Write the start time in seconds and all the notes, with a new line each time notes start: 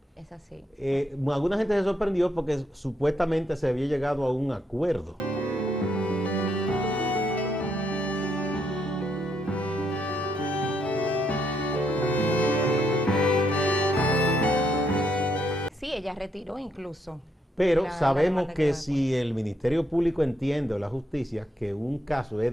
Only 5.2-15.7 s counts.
Already playing: D2 A2 C4 D4 E4 F#4 G4 C5
5.22 D4
5.36 B3 F#4 A4
5.52 E4
5.59 A3
5.67 F#4
5.81 G2 G3 B4
5.96 G4
6.02 F#3
6.10 D4
6.24 G3 G4 B4 D5
6.39 F#4
6.47 G4
6.53 G4
6.68 C2 A3 F#4 F#5
6.83 A4
6.93 B3
6.99 E4
7.15 A3 E4 A4
7.30 G4
7.37 E5
7.45 A4
7.59 D2 G3 G4 D5
7.77 G4
7.92 D4
8.07 D4 G4
8.23 F#4
8.38 G4
8.53 D2 F#3 F#4
8.70 F#4
8.86 D4
9.01 F#4 B4
9.16 E4
9.32 F#4
9.47 G2 E3 G4 B4
9.62 G4
9.78 D4
9.92 D3 G4 D5
10.09 F#4
10.23 G4
10.38 D3 G4 G5
10.53 G4
10.62 C3
10.69 D4
10.83 B2 G4 A4 E5
10.98 F#4
11.07 G4
11.13 G4
11.29 D2 D3 F#4 D5
11.44 F#4
11.58 D4
11.73 D3 F#4 A4 C5
11.88 E4
11.96 C3
12.02 F#4
12.17 A2 E3 A4
12.32 F#4
12.43 D3
12.48 D4
12.63 C3 F#4 A4
12.78 E4
12.92 F#4
13.07 G2 D3 G4 B4
13.22 G4
13.37 D4
13.51 D3 G4 D5
13.66 F#4
13.82 G4
13.96 C2 E3 A4 A5
14.11 C4
14.27 E4 A4
14.41 D2 D3 C5 F#5
14.56 C4
14.73 D4 A4
14.89 G2 D3 B4 F#5
15.05 B4
15.20 D4
15.35 D3 B4 G5
15.51 A4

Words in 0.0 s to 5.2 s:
Es así. Eh, alguna gente se sorprendió porque supuestamente se había llegado a un acuerdo.